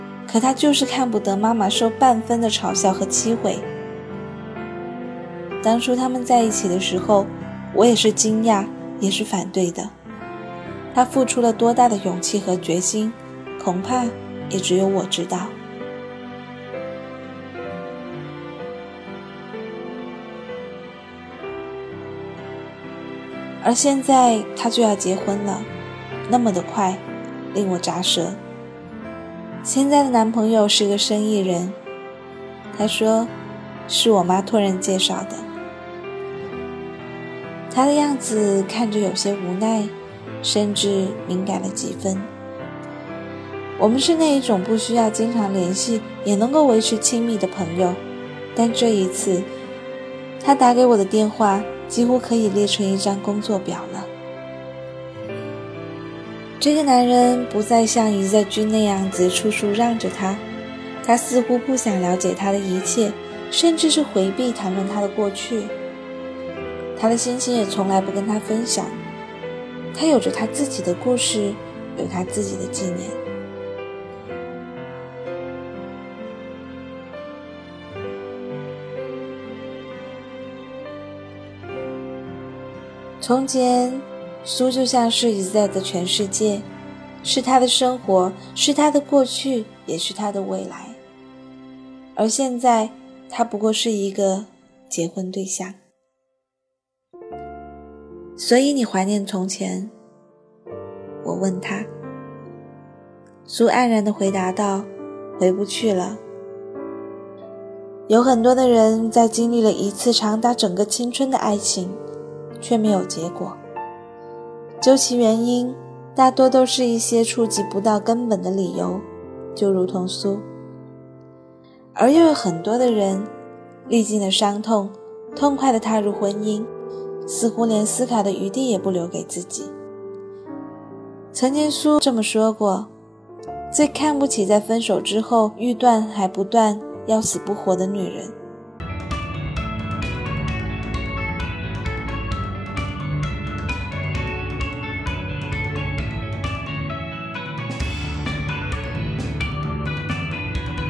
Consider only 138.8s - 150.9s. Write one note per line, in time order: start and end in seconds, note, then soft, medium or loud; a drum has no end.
138.80 140.23 E2 medium
138.80 138.92 E3 medium
138.80 139.34 F#3 medium
138.80 139.11 E5 medium
138.89 139.56 D4 soft
139.00 floor tom medium
139.11 139.79 E3 medium
139.11 139.34 D5 medium
139.11 kick loud
139.11 snare medium
139.23 floor tom medium
139.34 140.02 F#3 soft
139.34 139.57 C#5 medium
139.34 mid tom medium
139.45 139.56 B1 medium
139.56 140.04 A2 medium
139.56 140.23 D4 medium
139.56 140.02 E5 medium
139.56 kick loud
139.56 floor tom medium
139.56 mid tom medium
139.79 140.69 E3 medium
139.79 floor tom medium
139.91 floor tom medium
140.02 140.24 B1 medium
140.02 140.93 F#3 medium
140.02 140.25 B4 medium
140.02 kick loud
140.02 snare medium
140.15 floor tom medium
140.24 140.47 A1 medium
140.24 142.07 A2 medium
140.24 140.48 C#5 medium
140.24 floor tom medium
140.24 mid tom medium
140.37 mid tom medium
140.48 141.24 A1 medium
140.48 141.16 C#4 medium
140.48 140.94 F#4 medium
140.48 kick loud
140.48 floor tom medium
140.60 floor tom medium
140.70 141.39 E3 soft
140.83 floor tom medium
140.94 141.62 F#3 medium
140.94 141.17 C#5 medium
140.94 kick loud
141.06 floor tom medium
141.17 141.84 C#4 soft
141.17 141.40 A4 medium
141.29 141.39 E2 medium
141.40 141.51 E2 medium
141.40 142.06 E3 medium
141.40 141.85 B4 medium
141.40 kick loud
141.40 floor tom medium
141.63 141.73 A1 medium
141.63 143.00 F#3 soft
141.75 floor tom medium
141.85 142.28 A1 medium
141.85 142.06 C#4 medium
141.85 142.08 A4 medium
141.85 kick loud
141.97 floor tom medium
142.08 142.31 A2 medium
142.08 142.31 C#5 medium
142.08 floor tom medium
142.30 142.53 G1 medium
142.30 144.11 G2 medium
142.30 142.77 E5 medium
142.30 kick loud
142.30 floor tom medium
142.44 floor tom medium
142.55 143.22 D4 soft
142.66 floor tom medium
142.76 143.44 D3 medium
142.76 143.00 D5 medium
142.76 kick loud
142.76 snare medium
142.89 floor tom medium
143.00 143.69 B3 soft
143.00 143.23 C#5 medium
143.00 mid tom medium
143.12 143.22 D2 medium
143.23 143.69 C#2 medium
143.23 143.91 D4 medium
143.23 143.68 E5 medium
143.23 kick loud
143.23 floor tom medium
143.23 mid tom medium
143.46 144.14 D3 medium
143.46 floor tom medium
143.58 floor tom medium
143.69 143.90 G2 medium
143.69 144.16 B3 medium
143.69 143.91 B4 medium
143.69 kick loud
143.69 snare medium
143.81 floor tom medium
143.92 144.13 F#2 medium
143.92 144.12 D4 medium
143.92 144.15 C#5 medium
143.92 floor tom medium
143.92 mid tom medium
144.04 mid tom medium
144.14 144.91 B1 medium
144.14 144.60 B2 medium
144.14 144.59 D3 medium
144.14 144.83 A3 medium
144.14 144.38 C#4 medium
144.14 145.99 D4 medium
144.14 144.60 F#4 medium
144.14 kick loud
144.14 floor tom medium
144.27 floor tom medium
144.39 145.06 C#4 medium
144.50 floor tom medium
144.60 145.28 D3 medium
144.60 144.83 C#5 medium
144.60 kick loud
144.73 floor tom medium
144.83 145.53 A3 soft
144.83 145.06 A4 medium
144.96 145.06 F#2 medium
145.06 145.17 F#2 medium
145.06 145.75 C#4 medium
145.06 145.52 B4 medium
145.06 kick medium
145.06 floor tom medium
145.29 145.41 B1 medium
145.29 145.98 D3 medium
145.42 floor tom medium
145.52 145.95 B1 medium
145.52 146.68 A3 medium
145.52 145.75 A4 medium
145.52 kick medium
145.64 floor tom medium
145.75 145.96 C#4 soft
145.75 145.98 C#5 medium
145.75 floor tom medium
145.98 146.19 A1 medium
145.98 147.81 A2 medium
145.98 146.44 E5 medium
145.98 kick medium
145.98 floor tom medium
146.11 floor tom medium
146.22 146.89 C#4 soft
146.33 floor tom medium
146.44 147.11 E3 medium
146.44 146.66 D5 medium
146.44 kick loud
146.44 snare medium
146.55 floor tom medium
146.66 147.35 F#3 soft
146.66 146.89 C#5 medium
146.66 mid tom medium
146.79 146.89 E2 medium
146.90 147.57 C#4 medium
146.90 147.35 E5 medium
147.12 147.78 E3 medium
147.34 148.25 F#3 medium
147.34 147.58 B4 medium
147.34 high tom medium
147.46 mid tom soft
147.58 147.78 C#4 medium
147.58 147.81 C#5 medium
147.58 mid tom medium
147.70 snare medium
147.80 148.23 D2 medium
147.80 149.40 D2 medium
147.80 148.49 F#4 medium
147.80 148.26 A4 medium
147.80 kick loud
147.80 floor tom medium
147.80 crash loud
148.03 mid tom medium
148.14 floor tom medium
148.25 148.37 A1 medium
148.25 149.44 F#3 medium
148.25 148.49 D5 medium
148.25 snare medium
148.25 mid tom medium
148.38 148.48 D2 medium
148.49 150.09 D3 medium
148.49 149.38 A4 medium
148.49 148.72 B4 medium
148.49 floor tom medium
148.61 148.72 B1 medium
148.72 148.85 A3 medium
148.72 148.95 C#5 medium
148.72 kick loud
148.84 148.94 B1 medium
148.84 149.42 B3 soft
148.84 floor tom medium
148.95 149.16 A1 medium
148.95 149.41 A2 medium
148.95 149.40 B4 medium
148.95 mid tom medium
149.18 149.39 D2 medium
149.18 snare medium
149.41 150.90 E2 medium
149.41 149.62 E2 medium
149.41 150.58 G4 medium
149.41 149.86 D5 medium
149.41 kick loud
149.41 floor tom medium
149.52 mid tom medium
149.63 149.85 D2 loud
149.63 floor tom medium
149.86 150.09 B4 medium
149.86 mid tom medium
149.97 floor tom medium
150.09 150.20 E2 medium
150.09 150.90 E3 medium
150.09 150.32 D5 medium
150.09 snare medium
150.09 mid tom medium
150.22 150.32 E2 medium
150.31 150.90 D4 medium
150.31 150.77 B4 medium
150.31 floor tom medium
150.44 150.54 B1 medium
150.55 150.90 B2 medium
150.55 150.90 F#3 medium
150.55 kick loud
150.66 150.90 E2 medium
150.66 floor tom medium
150.77 150.90 B4 medium
150.77 kick medium
150.77 mid tom medium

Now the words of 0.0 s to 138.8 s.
可他就是看不得妈妈受半分的嘲笑和欺毁。当初他们在一起的时候，我也是惊讶，也是反对的。他付出了多大的勇气和决心，恐怕也只有我知道。而现在他就要结婚了，那么的快，令我咋舌。现在的男朋友是个生意人，他说是我妈托人介绍的。他的样子看着有些无奈。甚至敏感了几分。我们是那一种不需要经常联系也能够维持亲密的朋友，但这一次，他打给我的电话几乎可以列成一张工作表了。这个男人不再像一在君那样子处处让着他，他似乎不想了解他的一切，甚至是回避谈论他的过去。他的心情也从来不跟他分享。他有着他自己的故事，有他自己的纪念。从前，苏就像是一在的全世界，是他的生活，是他的过去，也是他的未来。而现在，他不过是一个结婚对象。所以你怀念从前？我问他。苏黯然地回答道：“回不去了。有很多的人在经历了一次长达整个青春的爱情，却没有结果。究其原因，大多都是一些触及不到根本的理由，就如同苏。而又有很多的人，历尽了伤痛，痛快地踏入婚姻。”似乎连思考的余地也不留给自己。曾经苏这么说过：“最看不起在分手之后欲断还不断、要死不活的女人。”